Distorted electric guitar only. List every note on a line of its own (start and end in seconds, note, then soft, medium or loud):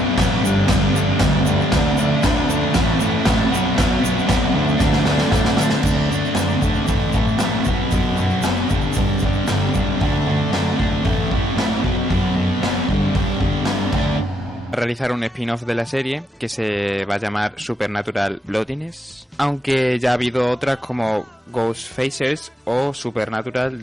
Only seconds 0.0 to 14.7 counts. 0.00 0.15 B2 medium
0.00 0.16 F#3 medium
0.00 0.17 B3 loud
0.16 0.41 B2 loud
0.16 0.41 F#3 loud
0.16 0.42 B3 loud
0.43 0.67 G2 loud
0.43 0.68 D3 loud
0.43 0.68 G3 loud
0.68 0.94 G2 loud
0.68 0.95 D3 loud
0.68 0.95 G3 loud
0.96 1.21 G2 medium
0.96 1.21 D3 loud
0.96 1.21 G3 loud
1.22 1.46 G2 medium
1.22 1.47 D3 medium
1.22 1.48 G3 loud
1.48 1.71 G2 medium
1.48 1.71 D3 loud
1.48 1.71 G3 loud
1.72 1.97 D3 loud
1.72 1.98 A3 loud
1.72 1.99 D4 loud
1.98 2.22 D3 medium
1.98 2.22 A3 medium
1.98 2.23 D4 loud
2.23 2.47 D3 loud
2.23 2.49 A3 loud
2.23 2.49 D4 loud
2.48 2.73 D3 loud
2.48 2.73 A3 loud
2.48 2.74 D4 loud
2.75 2.98 A2 loud
2.75 3.00 E3 loud
2.75 3.00 A3 loud
2.99 3.24 A2 medium
2.99 3.25 E3 medium
2.99 3.26 A3 loud
3.25 3.50 A2 loud
3.25 3.50 E3 medium
3.25 3.51 A3 loud
3.51 3.74 B2 medium
3.51 3.74 F#3 loud
3.51 3.75 B3 loud
3.75 4.01 B2 loud
3.75 4.01 F#3 loud
3.75 4.02 B3 loud
4.02 4.25 B2 loud
4.02 4.26 F#3 medium
4.02 4.26 B3 loud
4.27 4.52 B2 medium
4.27 4.52 F#3 loud
4.27 4.52 B3 loud
4.54 4.78 D3 loud
4.54 4.78 A3 loud
4.54 4.80 D4 loud
4.79 5.03 D3 loud
4.79 5.04 A3 loud
4.79 5.04 D4 loud
5.05 5.30 D3 medium
5.05 5.30 A3 medium
5.05 5.31 D4 loud
5.31 5.55 D3 medium
5.31 5.56 A3 medium
5.31 5.56 D4 medium
5.57 5.81 D3 loud
5.57 5.82 A3 medium
5.57 5.82 D4 loud
5.82 6.07 D3 medium
5.82 6.09 A3 loud
5.82 6.09 D4 medium
6.09 6.35 D3 medium
6.09 6.36 A3 medium
6.09 6.37 D4 medium
6.36 6.61 D3 medium
6.36 6.62 A3 medium
6.36 6.63 D4 medium
6.62 6.85 D3 medium
6.62 6.86 A3 loud
6.62 6.87 D4 medium
6.86 7.13 A2 medium
6.86 7.13 E3 loud
6.86 7.14 A3 loud
7.14 7.39 A2 medium
7.14 7.39 E3 medium
7.14 7.41 A3 medium
7.40 7.64 A2 medium
7.40 7.65 E3 medium
7.40 7.65 A3 medium
7.67 7.91 B2 medium
7.67 7.92 F#3 medium
7.67 7.93 B3 loud
7.93 8.17 B2 medium
7.93 8.18 F#3 loud
7.93 8.19 B3 loud
8.18 8.43 B2 medium
8.18 8.44 F#3 loud
8.18 8.45 B3 medium
8.44 8.68 B2 medium
8.44 8.69 F#3 medium
8.44 8.69 B3 loud
8.69 8.96 G2 loud
8.69 8.97 D3 loud
8.69 8.97 G3 loud
8.97 9.22 G2 medium
8.97 9.23 D3 loud
8.97 9.24 G3 loud
9.23 9.48 G2 medium
9.23 9.49 D3 medium
9.23 9.49 G3 medium
9.49 9.74 G2 medium
9.49 9.75 D3 medium
9.49 9.76 G3 medium
9.75 9.99 G2 medium
9.75 9.99 D3 medium
9.75 10.00 G3 medium
10.01 10.26 D3 loud
10.01 10.27 A3 medium
10.01 10.28 D4 loud
10.27 10.50 D3 medium
10.27 10.52 A3 medium
10.27 10.51 D4 medium
10.51 10.76 D3 medium
10.51 10.76 A3 loud
10.51 10.77 D4 loud
10.77 11.02 D3 medium
10.77 11.02 A3 medium
10.77 11.03 D4 loud
11.04 11.30 A2 medium
11.04 11.31 E3 loud
11.04 11.33 A3 loud
11.31 11.55 A2 medium
11.31 11.55 E3 medium
11.31 11.56 A3 medium
11.56 11.81 A2 medium
11.56 11.81 E3 medium
11.56 11.82 A3 medium
11.83 12.08 B2 medium
11.83 12.09 F#3 loud
11.83 12.10 B3 medium
12.09 12.34 B2 medium
12.09 12.36 F#3 medium
12.09 12.36 B3 medium
12.35 12.61 B2 medium
12.35 12.62 F#3 medium
12.35 12.62 B3 medium
12.62 12.86 B2 medium
12.62 12.87 F#3 medium
12.62 12.87 B3 medium
12.88 13.13 G2 medium
12.88 13.15 D3 loud
12.88 13.15 G3 loud
13.15 13.39 G2 loud
13.15 13.40 D3 medium
13.15 13.41 G3 medium
13.40 13.65 G2 medium
13.40 13.66 D3 medium
13.40 13.67 G3 medium
13.67 13.92 G2 medium
13.67 13.93 D3 medium
13.67 13.93 G3 medium
13.95 14.14 D3 medium
13.95 14.15 A3 medium
13.95 14.15 D4 loud